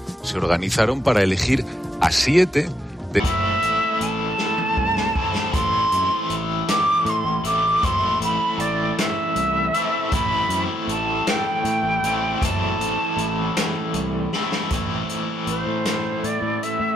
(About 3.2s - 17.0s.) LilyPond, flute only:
\new Staff \with { instrumentName = "Flute" } { \time 6/8 \key a \minor \tempo 4. = 52 e''4 a''2 | c'''4 r8 d'''8 c'''8 d'''8 | c'''8 b''8 d''8 e''4. | b''8 r8 a''8 g''4. |
a''2 r4 | r4 c''4 d''8 e''8 | }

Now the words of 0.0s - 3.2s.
se organizaron para elegir a siete de